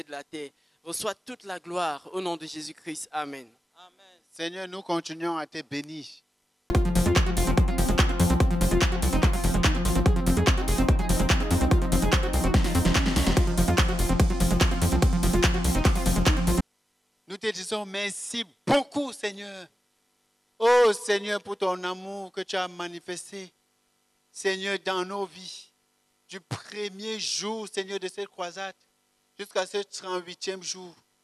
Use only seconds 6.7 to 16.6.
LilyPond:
<<
  \new Staff \with { instrumentName = "Analog synth lead" } { \time 4/4 \key f \phrygian \tempo 4 = 145 f'16 f16 f16 f'16 f16 f16 f'16 f16 f16 f'16 f16 f16 f16 f'16 f16 f16 | c'16 f16 f16 f'16 f16 f16 f16 ees'16 f16 f'16 f16 f16 ees'16 f16 f'16 f16 | aes'16 c'16 c'16 aes'16 c'16 c'16 aes'16 c'16 c'16 aes'16 c'16 c'16 c'16 aes'16 c'16 c'16 | f'16 c'16 c'16 aes'16 c'16 c'16 c'16 ges'16 c'16 f'16 c'16 c'16 des'16 c'16 des'16 c'16 |
f'16 f16 f16 f'16 f16 f16 f'16 f16 f16 f'16 f16 f16 f16 f'16 f16 f16 | c'16 f16 f16 f'16 f16 f16 f16 ees'16 f16 f'16 f16 f16 ees'16 f16 f'16 f16 | }
  \new Staff \with { instrumentName = "Synth texture" } { \time 4/4 \key f \phrygian <f c'>1~ | <f c'>1 | ees'1~ | ees'1 |
<f c'>1~ | <f c'>1 | }
  \new Staff \with { instrumentName = "Acid bass" } { \clef bass \time 4/4 \key f \phrygian f16 f16 f16 aes16 f'16 ges'16 r16 c'16 aes16 ges16 f16 aes16 r16 c'16 f16 c'16 | f16 f16 f16 aes16 f'16 ges'16 r16 c'16 aes16 ges16 f16 aes16 r16 c'16 f16 c'16 | f16 f16 f16 aes16 f'16 ges'16 r16 c'16 aes16 ges16 f16 aes16 r16 c'16 f16 c'16 | f16 f16 f16 aes16 f'16 ges'16 r16 c'16 aes16 ges16 c'16 f16 r16 aes16 f16 ges16 |
f16 f16 f16 aes16 f'16 ges'16 r16 c'16 aes16 ges16 f16 aes16 r16 c'16 f16 c'16 | f16 f16 f16 aes16 f'16 ges'16 r16 c'16 aes16 ges16 f16 aes16 r16 c'16 f16 c'16 | }
  \new Staff \with { instrumentName = "Analog synth bass" } { \clef bass \time 4/4 \key f \phrygian r8 f,,16 f,16 r8 f,,16 f,,16 r8 f,,16 f,,16 r8 f,16 c,16 | r8 f,,16 f,,16 r8 c,16 f,,16 r8 f,,16 f,,16 r8 aes,,16 aes,,16 | r8 f,,16 f,16 r8 f,,16 f,,16 r8 f,,16 f,,16 r8 f,16 c,16 | r8 f,,16 f,,16 r8 c,16 f,,16 r8 f,16 f,,16 r8 c,16 f,,16 |
r8 f,,16 f,16 r8 f,,16 f,,16 r8 f,,16 f,,16 r8 f,16 c,16 | r8 f,,16 f,,16 r8 c,16 f,,16 r8 f,,16 f,,16 r8 aes,,16 aes,,16 | }
  \new DrumStaff \with { instrumentName = "Drums" } \drummode { \time 4/4 <hh bd>16 hh16 hho16 hh16 <hc hh bd>16 hh16 hho16 hh16 <hh bd>16 hh16 hho16 hh16 <hc hh bd>16 hh16 hho16 hh16 | <hh bd>16 hh16 hho16 hh16 <hc hh bd>16 hh16 hho16 hh16 <hc hh bd>16 hho16 hho16 hh16 <hc hh bd>16 hh16 hho16 hh16 | <hh bd>16 hh16 hho16 hh16 <hc hh bd>16 hh16 hho16 hh16 <hh bd>16 hh16 hho16 hh16 <hc hh bd>16 hh16 hho16 hh16 | <hh bd>16 hh16 hho16 hh16 <hc hh bd>16 hh16 hho16 hh16 <hh bd sn>16 <hho sn>16 hho16 <hh sn>16 <hc hh bd sn>16 <hh sn>16 <hho sn>16 <hh sn>16 |
<hh bd cymr>16 hh16 hho16 hh16 <hc hh bd cymr>16 hh16 hho16 hh16 <hh bd cymr>16 hh16 hho16 hh16 <hc hh bd cymr>16 hh16 hho16 hh16 | <hh bd cymr>16 hh16 hho16 hh16 <hc hh bd cymr>16 hh16 hho16 hh16 <hc hh bd cymr>16 hho16 hho16 hh16 <hc hh bd cymr>16 hh16 hho16 hh16 | }
>>